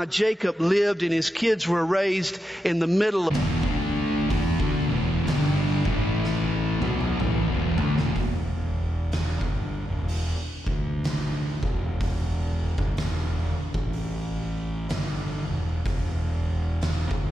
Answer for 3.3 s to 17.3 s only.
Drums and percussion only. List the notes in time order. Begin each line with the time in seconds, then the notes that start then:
3.34 snare, open hi-hat
3.63 kick
4.30 kick, open hi-hat
4.60 kick
5.27 snare, open hi-hat
5.85 kick
6.24 snare
6.82 mid tom
7.01 mid tom
7.20 mid tom
7.78 floor tom
7.98 snare
8.16 kick, open hi-hat
9.12 snare, open hi-hat
9.41 kick
10.08 open hi-hat
10.67 kick
11.04 snare, open hi-hat
11.63 kick
12.01 kick, open hi-hat
12.78 kick
12.97 snare, open hi-hat
13.74 kick
13.93 open hi-hat
14.89 snare, open hi-hat
15.86 kick, open hi-hat
16.81 snare, open hi-hat
17.11 kick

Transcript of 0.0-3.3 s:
Jacob lived and his kids were raised in the middle